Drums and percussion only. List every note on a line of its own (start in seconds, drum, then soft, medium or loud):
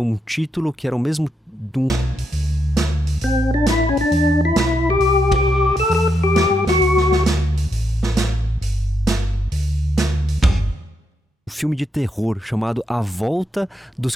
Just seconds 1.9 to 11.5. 2.18 open hi-hat soft
2.32 open hi-hat soft
2.77 snare medium
2.77 closed hi-hat medium
3.07 open hi-hat soft
3.21 open hi-hat soft
3.66 snare medium
3.66 closed hi-hat medium
3.97 open hi-hat soft
4.12 open hi-hat soft
4.56 snare medium
4.56 closed hi-hat medium
5.00 open hi-hat soft
5.32 kick medium
5.32 ride medium
5.76 open hi-hat soft
5.91 open hi-hat soft
6.36 snare medium
6.36 closed hi-hat medium
6.67 snare soft
6.67 open hi-hat soft
6.82 open hi-hat soft
6.97 snare soft
7.12 snare soft
7.26 snare medium
7.26 closed hi-hat medium
7.57 open hi-hat soft
7.72 open hi-hat soft
8.03 snare soft
8.17 snare medium
8.17 closed hi-hat medium
8.62 open hi-hat soft
9.07 snare medium
9.07 closed hi-hat soft
9.52 open hi-hat soft
9.97 snare medium
9.97 closed hi-hat medium
10.28 open hi-hat soft
10.43 kick medium
10.43 floor tom medium
10.43 ride bell medium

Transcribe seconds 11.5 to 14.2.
filme de terror chamado A Volta dos